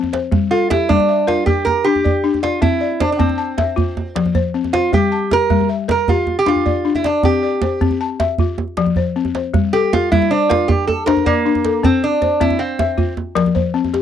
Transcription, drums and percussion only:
0.03 djembe tone
0.13 djembe slap
0.32 djembe slap, djembe tone, djembe bass
0.62 djembe slap
0.71 djembe slap, djembe tone
0.90 djembe bass
1.00 djembe tone
1.28 djembe slap
1.38 djembe slap
1.47 djembe bass
1.67 djembe tone
1.95 djembe tone
2.06 djembe bass
2.34 djembe tone
2.44 djembe slap
2.62 djembe slap, djembe tone, djembe bass
2.91 djembe slap
3.00 djembe slap, djembe tone
3.20 djembe bass
3.29 djembe tone
3.58 djembe slap, djembe tone
3.68 djembe slap
3.78 djembe bass
3.97 djembe tone
4.16 djembe slap
4.26 djembe tone
4.35 djembe bass
4.64 djembe tone
4.74 djembe slap
4.93 djembe slap, djembe tone, djembe bass
5.22 djembe slap
5.31 djembe slap, djembe tone
5.50 djembe bass
5.60 djembe tone
5.89 djembe slap, djembe tone
5.98 djembe slap
6.08 djembe bass
6.27 djembe tone
6.46 djembe slap
6.56 djembe tone
6.66 djembe bass
6.95 djembe tone
7.04 djembe slap
7.23 djembe slap, djembe tone, djembe bass
7.52 djembe slap
7.62 djembe slap, djembe tone
7.81 djembe slap, djembe bass
7.91 djembe slap, djembe tone
8.20 djembe slap, djembe tone
8.38 djembe bass
8.48 djembe slap
8.58 djembe tone
8.68 djembe slap
8.77 djembe slap
8.86 djembe tone
8.96 djembe slap, djembe bass
9.25 djembe slap, djembe tone
9.35 djembe slap
9.44 djembe slap
9.54 djembe slap, djembe tone, djembe bass
9.83 djembe slap
9.93 djembe slap, djembe tone
10.12 djembe bass
10.22 djembe tone
10.51 djembe slap, djembe tone
10.60 djembe slap
10.69 djembe bass
10.89 djembe tone
11.08 djembe slap
11.17 djembe tone
11.26 djembe bass
11.55 djembe tone
11.65 djembe slap
11.84 djembe slap, djembe tone, djembe bass
12.12 djembe slap
12.22 djembe tone
12.41 djembe bass
12.51 djembe tone
12.79 djembe slap, djembe tone
12.89 djembe slap
12.98 djembe bass
13.17 djembe tone
13.37 djembe slap
13.46 djembe tone
13.56 djembe bass
13.84 djembe tone
13.94 djembe slap

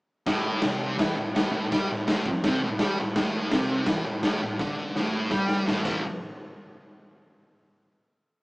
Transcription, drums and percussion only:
0.26 kick, snare, crash
0.62 snare, crash
0.99 kick, snare, crash
1.36 snare, crash
1.72 kick, snare, crash
2.08 snare, crash
2.26 kick
2.44 kick, snare, crash
2.79 snare, crash
3.16 kick, snare, crash
3.51 snare, crash
3.86 kick, snare, crash
4.23 snare, crash
4.59 kick, snare
4.96 snare
5.31 kick, snare
5.49 snare
5.67 snare
5.85 kick, crash

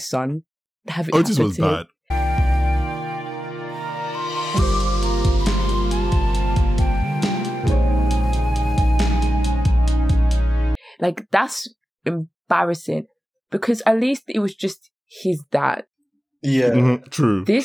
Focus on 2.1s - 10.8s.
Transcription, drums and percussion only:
2.38 kick
4.58 kick, closed hi-hat, crash
4.80 closed hi-hat
5.03 closed hi-hat
5.25 kick, closed hi-hat
5.46 snare, closed hi-hat
5.69 closed hi-hat
5.91 closed hi-hat
6.12 kick, closed hi-hat
6.35 closed hi-hat
6.56 kick, closed hi-hat
6.78 kick, closed hi-hat
7.22 snare, closed hi-hat
7.45 closed hi-hat
7.67 kick, closed hi-hat
8.11 closed hi-hat
8.33 closed hi-hat
8.56 closed hi-hat
8.78 kick, closed hi-hat
8.99 snare, closed hi-hat
9.22 closed hi-hat
9.44 closed hi-hat
9.65 kick, closed hi-hat
9.88 closed hi-hat
10.09 kick, closed hi-hat
10.31 closed hi-hat

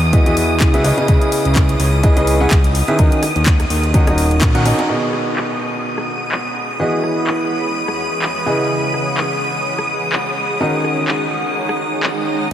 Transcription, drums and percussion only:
0.13 kick, closed hi-hat
0.26 closed hi-hat
0.37 open hi-hat
0.60 kick, clap, closed hi-hat
0.74 closed hi-hat
0.84 open hi-hat
0.98 closed hi-hat
1.08 kick, closed hi-hat
1.22 closed hi-hat
1.32 open hi-hat
1.45 closed hi-hat
1.55 kick, clap, closed hi-hat
1.69 closed hi-hat
1.80 open hi-hat
2.03 kick, closed hi-hat
2.17 closed hi-hat
2.27 open hi-hat
2.51 kick, clap, closed hi-hat
2.64 closed hi-hat
2.75 open hi-hat
2.88 closed hi-hat
2.99 kick, closed hi-hat
3.12 closed hi-hat
3.23 cross-stick, open hi-hat
3.36 closed hi-hat
3.46 kick, clap, closed hi-hat
3.60 cross-stick, closed hi-hat
3.70 open hi-hat
3.84 closed hi-hat
3.94 kick, closed hi-hat
4.07 cross-stick, closed hi-hat
4.18 open hi-hat
4.31 closed hi-hat
4.41 kick, clap, closed hi-hat
4.55 closed hi-hat
4.66 open hi-hat
4.79 closed hi-hat
4.89 crash
5.13 cross-stick
5.37 clap
5.98 cross-stick
6.32 clap
7.04 cross-stick
7.27 clap
7.88 cross-stick
8.22 clap
8.94 cross-stick
9.17 clap
9.79 cross-stick
10.12 clap
10.84 cross-stick
11.08 clap
11.69 cross-stick
12.03 clap

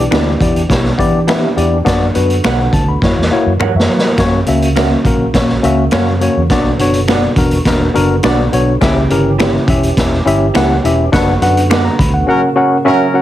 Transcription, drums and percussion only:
0.12 finger snap, snare, closed hi-hat
0.41 kick, closed hi-hat
0.56 closed hi-hat
0.70 kick, snare, closed hi-hat
0.85 snare
0.99 kick, closed hi-hat
1.28 finger snap, snare, closed hi-hat
1.58 closed hi-hat
1.86 kick, snare, closed hi-hat
2.15 closed hi-hat
2.30 closed hi-hat
2.44 finger snap, snare, closed hi-hat
2.73 kick, closed hi-hat
3.02 kick, snare
3.22 snare
3.60 finger snap, mid tom
3.80 snare
3.99 snare
4.18 kick, snare, closed hi-hat
4.46 closed hi-hat
4.62 closed hi-hat
4.76 finger snap, snare, closed hi-hat
5.05 kick, closed hi-hat
5.34 kick, snare, closed hi-hat
5.49 snare
5.64 closed hi-hat
5.91 finger snap, snare, closed hi-hat
6.21 closed hi-hat
6.50 kick, snare, closed hi-hat
6.79 closed hi-hat
6.93 closed hi-hat
7.08 finger snap, snare, closed hi-hat
7.36 kick, closed hi-hat
7.51 closed hi-hat
7.65 kick, snare, closed hi-hat
7.95 closed hi-hat
8.23 finger snap, snare, closed hi-hat
8.53 closed hi-hat
8.81 kick, snare, closed hi-hat
9.10 closed hi-hat
9.39 finger snap, snare, closed hi-hat
9.68 kick, closed hi-hat
9.83 closed hi-hat
9.97 kick, snare, closed hi-hat
10.13 snare
10.27 closed hi-hat
10.54 finger snap, snare, closed hi-hat
10.85 closed hi-hat
11.13 kick, snare, closed hi-hat
11.42 closed hi-hat
11.57 closed hi-hat
11.70 finger snap, snare, closed hi-hat
11.99 kick, closed hi-hat

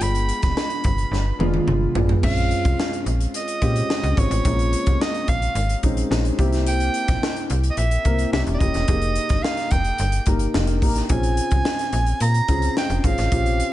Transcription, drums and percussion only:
0.01 closed hi-hat
0.15 closed hi-hat
0.29 closed hi-hat
0.42 kick, snare, closed hi-hat
0.57 snare
0.70 closed hi-hat
0.84 kick, closed hi-hat
0.98 closed hi-hat
1.13 snare
1.40 high tom
1.54 high tom
1.68 mid tom
1.95 floor tom
2.09 floor tom
2.23 kick, crash
2.37 closed hi-hat
2.51 closed hi-hat
2.65 kick, closed hi-hat
2.80 snare
2.93 closed hi-hat
3.06 closed hi-hat
3.20 closed hi-hat
3.34 closed hi-hat
3.48 closed hi-hat
3.62 kick, closed hi-hat
3.76 closed hi-hat
3.90 snare
4.03 closed hi-hat
4.17 kick, closed hi-hat
4.31 closed hi-hat
4.45 kick, closed hi-hat
4.59 closed hi-hat
4.73 closed hi-hat
4.86 kick, closed hi-hat
5.01 snare
5.14 closed hi-hat
5.28 kick, closed hi-hat
5.42 closed hi-hat
5.55 closed hi-hat
5.69 closed hi-hat
5.83 kick, closed hi-hat
5.97 closed hi-hat
6.12 snare
6.25 closed hi-hat
6.39 kick, closed hi-hat
6.52 snare, closed hi-hat
6.67 closed hi-hat
6.80 closed hi-hat
6.94 closed hi-hat
7.08 kick, snare, closed hi-hat
7.23 snare
7.36 closed hi-hat
7.50 closed hi-hat
7.63 closed hi-hat
7.77 closed hi-hat
7.91 closed hi-hat
8.05 kick, closed hi-hat
8.19 closed hi-hat
8.33 snare
8.47 closed hi-hat
8.60 kick, closed hi-hat
8.74 snare, closed hi-hat
8.88 kick, closed hi-hat
9.02 closed hi-hat
9.15 closed hi-hat
9.29 kick, snare, closed hi-hat
9.44 snare
9.57 snare, closed hi-hat
9.71 kick, closed hi-hat
9.84 closed hi-hat
9.98 closed hi-hat
10.12 closed hi-hat
10.26 kick, closed hi-hat
10.39 closed hi-hat
10.54 snare
10.67 closed hi-hat
10.82 kick, open hi-hat
10.95 snare, closed hi-hat
11.09 kick, closed hi-hat
11.23 closed hi-hat
11.37 closed hi-hat
11.51 kick, closed hi-hat
11.65 snare
11.79 snare, closed hi-hat
11.93 closed hi-hat
12.06 closed hi-hat
12.20 closed hi-hat
12.34 closed hi-hat
12.48 kick, closed hi-hat
12.62 closed hi-hat
12.77 snare
12.90 closed hi-hat
13.04 kick, closed hi-hat
13.18 snare, closed hi-hat
13.32 kick, closed hi-hat
13.46 closed hi-hat
13.60 closed hi-hat

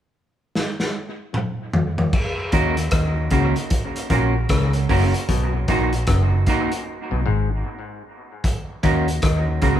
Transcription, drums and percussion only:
0.56 snare
0.80 snare
1.34 mid tom
1.73 floor tom
1.98 floor tom
2.13 kick, crash
2.52 kick, closed hi-hat
2.77 closed hi-hat
2.91 kick, cross-stick, closed hi-hat
3.30 kick, closed hi-hat
3.56 closed hi-hat
3.70 kick, closed hi-hat
3.96 closed hi-hat
4.10 kick, closed hi-hat
4.49 kick, cross-stick, closed hi-hat
4.73 closed hi-hat
4.89 kick, open hi-hat
5.14 closed hi-hat
5.29 kick, closed hi-hat
5.68 kick, closed hi-hat
5.93 closed hi-hat
6.07 kick, cross-stick, closed hi-hat
6.46 kick, closed hi-hat
6.72 closed hi-hat
8.44 kick, closed hi-hat
8.83 kick, closed hi-hat
9.08 closed hi-hat
9.22 kick, cross-stick, closed hi-hat
9.62 kick, closed hi-hat

